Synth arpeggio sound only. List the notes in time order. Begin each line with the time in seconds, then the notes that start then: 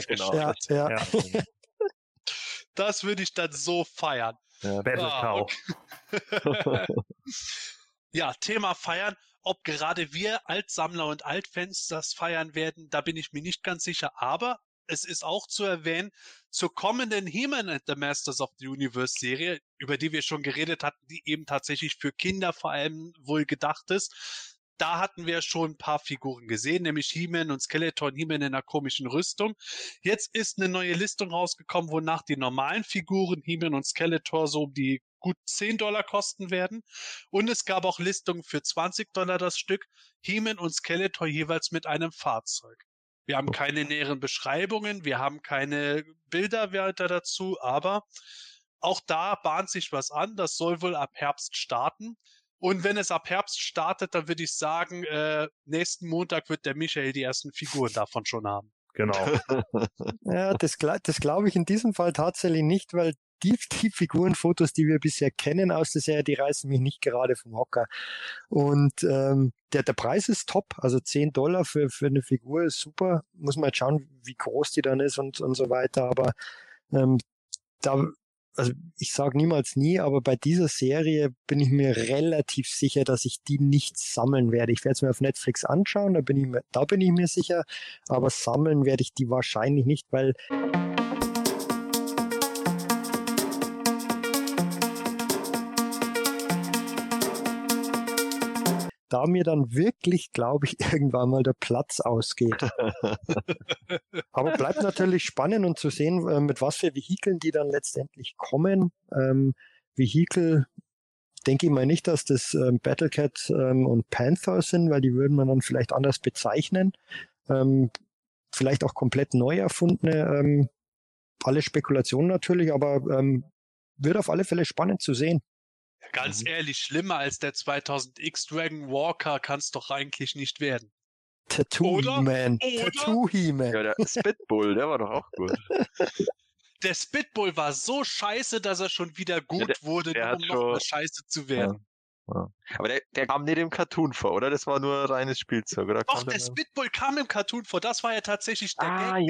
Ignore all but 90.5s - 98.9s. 90.74 F3
90.98 A#3
91.22 A#3
91.35 A#3
91.70 A#3
91.94 A#3
92.18 A#3
92.31 A#4
92.42 C#4
92.66 F3
92.90 A#3
93.14 A#3
93.27 A#3
93.62 A#3
93.86 A#3
94.10 A#3
94.23 A#4
94.34 C#4
94.58 F3
94.82 A#3
95.06 A#3
95.20 A#3
95.54 A#3
95.78 A#3
96.02 A#3
96.15 A#4
96.26 C#4
96.50 F3
96.74 A#3
96.98 A#3
97.11 A#3
97.46 A#3
97.70 A#3
97.94 A#3
98.07 A#4
98.18 A#4
98.42 A#3
98.55 A#3
98.66 F3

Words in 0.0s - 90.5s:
genau. Ja, ja. ja. Das würde ich dann so feiern. Ja. Battle Ah, Cow. Ja, Thema feiern. Ob gerade wir Altsammler und Altfans das feiern werden, da bin ich mir nicht ganz sicher. Aber es ist auch zu erwähnen, zur kommenden He-Man and the Masters of the Universe Serie, über die wir schon geredet hatten, die eben tatsächlich für Kinder vor allem wohl gedacht ist. Da hatten wir schon ein paar Figuren gesehen, nämlich He-Man und Skeletor, He-Man in einer komischen Rüstung. Jetzt ist eine neue Listung rausgekommen, wonach die normalen Figuren He-Man und Skeletor so um die gut 10 Dollar kosten werden. Und es gab auch Listungen für 20 Dollar das Stück, He-Man und Skeletor jeweils mit einem Fahrzeug. Wir haben keine näheren Beschreibungen, wir haben keine Bilder weiter dazu, aber auch da bahnt sich was an. Das soll wohl ab Herbst starten. Und wenn es ab Herbst startet, dann würde ich sagen, äh, nächsten Montag wird der Michael die ersten Figuren davon schon haben. Genau. Ja, das, das glaube ich in diesem Fall tatsächlich nicht, weil die, die Figurenfotos, die wir bisher kennen aus der Serie, die reißen mich nicht gerade vom Hocker. Und ähm, der, der Preis ist top, also 10 Dollar für, für eine Figur ist super. Muss man jetzt schauen, wie groß die dann ist und, und so weiter. Aber ähm, da, also ich sage niemals nie, aber bei dieser Serie bin ich mir relativ sicher, dass ich die nicht sammeln werde. Ich werde es mir auf Netflix anschauen, da bin ich mir, da bin ich mir sicher, aber sammeln werde ich die wahrscheinlich nicht, weil